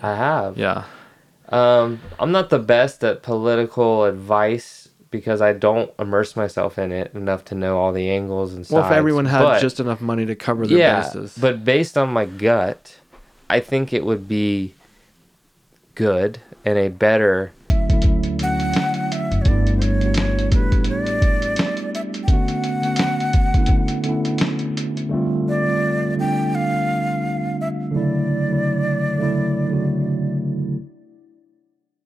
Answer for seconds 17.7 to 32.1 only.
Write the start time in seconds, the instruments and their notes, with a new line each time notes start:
Already playing: tine electric piano D3 F#3 A3 C#4 E4, flute E5
17.70 upright bass D2
17.88 tine electric piano D3 F#3 A3 C#4, kick, closed hi-hat
17.93 tine electric piano E4
18.02 kick, closed hi-hat
18.23 closed hi-hat
18.39 tine electric piano D3 F#3 A3, flute F#5, closed hi-hat
18.44 tine electric piano C#4 F#4
18.60 closed hi-hat
18.73 snare, closed hi-hat
18.94 closed hi-hat
19.12 flute E5, closed hi-hat
19.31 upright bass F#1, closed hi-hat
19.42 tine electric piano G3, flute C#5, closed hi-hat
19.46 upright bass G1, tine electric piano A3 B3 D4, flute D5, kick
19.50 tine electric piano E4
19.67 closed hi-hat
19.77 flute C5
19.82 flute C#5, closed hi-hat
20.00 tine electric piano G3 A3 B3 D4, closed hi-hat
20.05 tine electric piano F#4
20.14 flute C#5, snare, closed hi-hat
20.39 closed hi-hat
20.52 upright bass A1, tine electric piano G3 A3 B3 D4, flute B4, kick, closed hi-hat
20.57 tine electric piano G4
20.72 kick, closed hi-hat
20.84 closed hi-hat
20.88 flute D5
21.06 closed hi-hat
21.22 kick, closed hi-hat
21.42 closed hi-hat
21.56 snare, closed hi-hat
21.77 closed hi-hat
21.95 flute E5, closed hi-hat
22.14 closed hi-hat
22.23 flute G5
22.28 tine electric piano D3 A3 B3 C#4, flute F#5, kick, closed hi-hat
22.33 tine electric piano F#4
22.48 closed hi-hat
22.64 closed hi-hat
22.81 tine electric piano D3 A3 B3 C#4, closed hi-hat
22.87 tine electric piano F#4
22.96 snare, closed hi-hat
23.20 closed hi-hat
23.33 kick, closed hi-hat
23.53 tine electric piano D3 A3 B3 C#4, kick, closed hi-hat
23.58 tine electric piano E4
23.66 kick, closed hi-hat
23.88 closed hi-hat
24.04 tine electric piano D3 A3 B3, closed hi-hat
24.08 tine electric piano C#4 E4
24.25 closed hi-hat
24.38 snare, closed hi-hat
24.59 closed hi-hat
24.77 closed hi-hat
24.97 closed hi-hat
25.09 tine electric piano D3 G3 A3 C4
25.14 tine electric piano F4
25.49 flute D5
25.65 tine electric piano D3 G3 A3 C4
25.70 tine electric piano F4
26.16 tine electric piano D3 G3 A3, flute G5
26.20 tine electric piano C4 D4
26.55 flute F5
27.61 flute E5
27.91 tine electric piano C#3 D3 F#3 A3, flute D5
27.96 tine electric piano E4
28.48 tine electric piano C#3 D3 F#3 A3
28.53 tine electric piano E4
29.18 tine electric piano C#3 D3 F#3 A3
29.22 tine electric piano E4
29.68 tine electric piano D3 F#3 A3
29.72 tine electric piano C#3 F#4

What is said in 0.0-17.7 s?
I have. yeah. Um, I'm not the best at political advice because I don't immerse myself in it enough to know all the angles and stuff. Well, if everyone had but- just enough money to cover their yeah, bases, but based on my gut, I think it would be good and a better